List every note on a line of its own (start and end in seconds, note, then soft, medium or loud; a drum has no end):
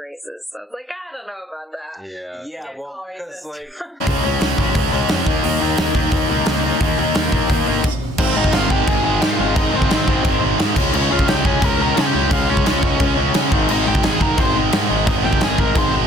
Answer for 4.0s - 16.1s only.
4.07 4.18 C#2 medium
4.07 4.22 C#3 medium
4.07 4.23 G#3 loud
4.07 4.23 C#4 loud
4.07 kick loud
4.07 open hi-hat medium
4.23 4.36 C#2 medium
4.23 4.39 C#3 medium
4.23 4.40 G#3 medium
4.23 4.40 C#4 medium
4.40 4.53 C#2 medium
4.40 4.57 C#3 medium
4.40 4.58 G#3 medium
4.40 4.58 C#4 loud
4.40 snare loud
4.40 open hi-hat medium
4.58 4.69 G#1 medium
4.58 4.74 C#3 medium
4.58 4.75 G#3 medium
4.58 4.75 C#4 medium
4.58 kick medium
4.75 4.87 C#2 medium
4.75 4.90 C#3 medium
4.75 4.91 G#3 medium
4.75 4.91 C#4 medium
4.75 kick loud
4.75 open hi-hat medium
4.91 5.04 C#2 medium
4.91 5.08 C#3 medium
4.91 5.08 G#3 medium
4.91 5.09 C#4 medium
5.09 5.22 F2 medium
5.09 5.25 C#3 medium
5.09 5.26 G#3 medium
5.09 5.26 C#4 loud
5.09 snare loud
5.09 open hi-hat medium
5.26 5.38 D#2 medium
5.26 5.43 D#3 medium
5.26 5.43 A#3 loud
5.26 5.44 D#4 medium
5.26 kick medium
5.43 5.56 D#2 medium
5.43 5.60 D#3 medium
5.43 5.61 A#3 medium
5.43 5.61 D#4 medium
5.43 open hi-hat medium
5.61 5.73 D#2 medium
5.61 5.78 D#3 medium
5.61 5.78 A#3 medium
5.61 5.79 D#4 medium
5.78 5.90 D#2 medium
5.78 5.94 D#3 medium
5.78 5.95 A#3 loud
5.78 5.95 D#4 loud
5.78 snare loud
5.78 open hi-hat medium
5.95 6.06 D#2 medium
5.95 6.10 D#3 medium
5.95 6.11 A#3 medium
5.95 6.12 D#4 medium
5.95 kick medium
6.12 6.23 D#2 medium
6.12 6.27 D#3 medium
6.12 6.28 A#3 loud
6.12 6.29 D#4 loud
6.12 kick loud
6.12 open hi-hat medium
6.29 6.41 C#2 medium
6.29 6.45 D#3 medium
6.29 6.46 A#3 medium
6.29 6.46 D#4 medium
6.46 6.70 C#2 medium
6.46 6.62 D#3 medium
6.46 6.63 A#3 medium
6.46 6.63 D#4 loud
6.46 snare loud
6.46 open hi-hat medium
6.63 6.79 D#3 medium
6.63 6.80 A#3 medium
6.63 6.80 D#4 medium
6.80 6.93 D#2 medium
6.80 6.97 D#3 medium
6.80 6.97 A#3 loud
6.80 6.97 D#4 medium
6.80 kick loud
6.80 open hi-hat medium
6.98 7.10 D#2 medium
6.98 7.13 D#3 medium
6.98 7.14 A#3 loud
6.98 7.14 D#4 medium
7.15 7.27 D#2 medium
7.15 7.31 D#3 medium
7.15 7.32 A#3 medium
7.15 7.32 D#4 loud
7.15 snare loud
7.15 open hi-hat medium
7.32 7.44 A#1 medium
7.32 7.48 D#3 medium
7.32 7.49 A#3 medium
7.32 7.50 D#4 loud
7.32 kick medium
7.49 7.61 D#2 medium
7.49 7.66 D#3 medium
7.49 7.66 A#3 medium
7.49 7.67 D#4 medium
7.49 kick loud
7.49 open hi-hat medium
7.67 7.79 G1 medium
7.67 7.83 D#3 medium
7.67 7.83 A#3 medium
7.67 7.84 D#4 medium
7.84 kick loud
7.84 crash loud
8.18 8.33 G#1 loud
8.18 8.36 G#2 loud
8.18 8.36 D#3 loud
8.18 8.36 G#3 loud
8.18 8.36 C4 medium
8.18 8.37 C5 medium
8.18 kick loud
8.18 crash loud
8.18 crash medium
8.36 8.51 G#1 medium
8.36 8.53 G#2 medium
8.36 8.53 D#3 loud
8.36 8.54 G#3 loud
8.36 8.53 D#4 medium
8.36 8.52 D#5 medium
8.44 kick medium
8.52 8.82 G#1 loud
8.52 8.70 G#2 loud
8.52 8.70 D#3 loud
8.52 8.71 G#3 loud
8.52 8.70 F4 medium
8.52 8.71 F5 loud
8.52 snare loud
8.52 crash medium
8.70 8.87 G#2 medium
8.70 8.87 D#3 medium
8.70 8.89 G#3 loud
8.70 8.87 G4 medium
8.70 8.88 G5 loud
8.70 kick medium
8.88 9.17 G#1 medium
8.88 9.04 G#2 loud
8.88 9.04 D#3 loud
8.88 9.05 G#3 loud
8.88 9.03 G#4 medium
8.88 9.03 G#5 loud
8.88 kick loud
8.88 crash medium
9.04 9.20 G#2 medium
9.04 9.21 D#3 medium
9.04 9.22 G#3 medium
9.04 9.21 G#4 medium
9.04 9.21 G#5 loud
9.21 9.38 G#2 loud
9.21 9.36 G#2 loud
9.21 9.38 D#3 loud
9.21 9.40 G#3 loud
9.21 9.29 G4 medium
9.21 9.30 G5 medium
9.21 snare loud
9.21 crash medium
9.30 9.54 F4 medium
9.30 9.54 F5 medium
9.39 9.54 G#1 medium
9.39 9.54 G#2 medium
9.39 9.54 D#3 medium
9.39 9.56 G#3 medium
9.55 9.71 G#1 loud
9.55 9.72 G#2 loud
9.55 9.72 D#3 loud
9.55 9.73 G#3 loud
9.55 9.72 D#4 medium
9.55 9.76 D#5 loud
9.55 kick loud
9.55 crash medium
9.73 9.88 G#1 loud
9.73 9.88 G#2 medium
9.73 9.88 D#3 medium
9.73 9.89 G#3 loud
9.73 10.39 C4 medium
9.73 10.43 C5 medium
9.82 kick medium
9.89 10.20 G#1 medium
9.89 10.05 G#2 loud
9.89 10.06 D#3 loud
9.89 10.07 G#3 loud
9.89 snare loud
9.89 crash medium
10.07 10.22 G#2 medium
10.07 10.22 D#3 loud
10.07 10.24 G#3 medium
10.07 kick medium
10.23 10.54 G#1 loud
10.23 10.39 G#2 loud
10.23 10.40 D#3 loud
10.23 10.41 G#3 loud
10.23 kick loud
10.23 crash medium
10.41 10.57 G#2 medium
10.41 10.58 D#3 medium
10.41 10.59 G#3 loud
10.58 10.75 G#2 loud
10.58 10.75 G#2 medium
10.58 10.75 D#3 loud
10.58 10.76 G#3 loud
10.58 snare loud
10.58 crash medium
10.76 10.91 C#2 medium
10.76 10.93 C#3 medium
10.76 10.93 G#3 medium
10.76 10.93 C#4 loud
10.76 kick loud
10.76 crash loud
10.93 11.08 C#2 loud
10.93 11.09 C#3 loud
10.93 11.10 G#3 loud
10.93 11.10 C#4 loud
10.93 11.11 C#4 medium
10.93 11.11 C#5 medium
10.93 crash medium
11.10 11.26 C#2 loud
11.10 11.26 C#3 medium
11.10 11.27 G#3 loud
11.10 11.27 C#4 loud
11.10 11.27 F4 medium
11.10 11.29 F5 medium
11.19 kick medium
11.27 11.57 C#2 loud
11.27 11.43 C#3 loud
11.27 11.44 G#3 loud
11.27 11.44 C#4 loud
11.27 11.44 G4 medium
11.27 11.46 G5 medium
11.27 snare loud
11.27 crash medium
11.44 11.60 C#3 medium
11.44 11.61 G#3 medium
11.44 11.60 C#4 loud
11.44 11.62 G#4 medium
11.44 11.64 G#5 loud
11.44 kick medium
11.61 11.91 C#2 loud
11.61 11.77 C#3 loud
11.61 11.79 G#3 loud
11.61 11.78 C#4 loud
11.61 11.80 A#4 medium
11.61 11.80 A#5 loud
11.61 kick loud
11.61 crash medium
11.79 11.94 C#3 medium
11.79 11.96 G#3 medium
11.79 11.95 C#4 medium
11.79 11.97 A#4 medium
11.79 11.97 A#5 loud
11.95 12.12 C#3 medium
11.95 12.14 G#3 loud
11.95 12.13 C#4 loud
11.95 12.06 G#4 medium
11.95 12.06 G#5 medium
11.95 snare loud
11.95 crash medium
12.07 12.31 G4 medium
12.07 12.30 G5 loud
12.14 12.29 C#2 medium
12.14 12.30 C#3 medium
12.14 12.31 G#3 medium
12.14 12.31 C#4 medium
12.31 12.46 C#2 loud
12.31 12.48 C#3 loud
12.31 12.49 G#3 loud
12.31 12.49 C#4 loud
12.31 12.48 F4 medium
12.31 12.50 F5 loud
12.31 kick loud
12.31 crash medium
12.49 12.63 C#2 loud
12.49 12.64 C#3 loud
12.49 12.66 G#3 medium
12.49 13.14 C#4 medium
12.49 12.65 C#4 loud
12.49 13.14 C#5 medium
12.57 kick medium
12.65 12.95 C#2 medium
12.65 12.81 C#3 loud
12.65 12.83 G#3 medium
12.65 12.82 C#4 loud
12.65 snare loud
12.65 crash medium
12.82 12.99 C#3 medium
12.82 13.00 G#3 loud
12.82 12.99 C#4 medium
12.82 kick medium
13.00 13.29 C#2 medium
13.00 13.16 C#3 medium
13.00 13.18 G#3 loud
13.00 13.17 C#4 loud
13.00 kick loud
13.00 crash medium
13.17 13.33 C#3 medium
13.17 13.34 G#3 medium
13.17 13.34 C#4 loud
13.34 13.50 C#3 medium
13.34 13.49 C#3 medium
13.34 13.53 G#3 loud
13.34 13.51 C#4 loud
13.34 snare loud
13.34 crash medium
13.52 13.66 G#1 medium
13.52 13.69 G#2 medium
13.52 13.69 D#3 loud
13.52 13.71 G#3 loud
13.52 kick loud
13.69 13.84 G#1 loud
13.69 13.86 G#2 loud
13.69 13.86 D#3 loud
13.69 13.87 G#3 loud
13.69 13.86 D#4 medium
13.69 13.88 D#5 medium
13.69 crash medium
13.87 14.02 G#1 loud
13.87 14.03 G#2 medium
13.87 14.03 D#3 medium
13.87 14.04 G#3 loud
13.87 14.03 G4 medium
13.87 14.04 G5 medium
13.95 kick medium
14.03 14.33 G#1 medium
14.03 14.19 G#2 medium
14.03 14.20 D#3 medium
14.03 14.20 G#3 loud
14.03 14.20 G#4 medium
14.03 14.21 G#5 medium
14.03 snare loud
14.03 crash medium
14.21 14.36 G#2 medium
14.21 14.36 D#3 medium
14.21 14.37 G#3 loud
14.21 14.38 A#4 medium
14.21 14.39 A#5 loud
14.21 kick medium
14.37 14.67 G#1 loud
14.37 14.54 G#2 loud
14.37 14.55 D#3 loud
14.37 14.55 G#3 loud
14.37 14.54 C5 medium
14.37 14.56 C6 loud
14.37 kick loud
14.37 crash medium
14.55 14.71 G#2 medium
14.55 14.72 D#3 medium
14.55 14.72 G#3 medium
14.72 14.88 G#2 loud
14.72 14.87 G#2 medium
14.72 14.89 D#3 medium
14.72 14.89 G#3 medium
14.72 snare loud
14.72 crash medium
14.90 15.05 G#1 medium
14.90 15.05 G#2 medium
14.90 15.06 D#3 medium
14.90 15.06 G#3 medium
15.07 15.22 G#1 loud
15.07 15.23 G#2 loud
15.07 15.23 D#3 loud
15.07 15.24 G#3 loud
15.07 15.13 D#4 medium
15.07 15.14 D#5 medium
15.07 kick loud
15.07 crash medium
15.24 15.39 G#1 medium
15.24 15.40 G#2 medium
15.24 15.41 D#3 medium
15.24 15.41 G#3 loud
15.24 15.40 G4 medium
15.24 15.40 G5 medium
15.33 kick medium
15.41 15.71 G#1 medium
15.41 15.58 G#2 medium
15.41 15.58 D#3 loud
15.41 15.59 G#3 medium
15.41 15.58 G#4 medium
15.41 15.59 G#5 medium
15.41 snare loud
15.41 crash medium
15.58 15.75 G#2 medium
15.58 15.76 D#3 medium
15.58 15.76 G#3 loud
15.58 15.75 A#4 medium
15.58 15.76 A#5 medium
15.58 kick medium
15.75 16.05 G#1 medium
15.75 15.92 G#2 loud
15.75 15.93 D#3 loud
15.75 15.93 G#3 loud
15.75 15.93 C5 medium
15.75 15.93 C6 loud
15.75 kick loud
15.75 crash medium
15.93 16.06 G#2 medium
15.93 16.06 D#3 medium
15.93 16.06 G#3 loud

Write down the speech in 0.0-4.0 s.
racist. So it's like I don't know about that. Yeah. Yeah, It's well, all because like,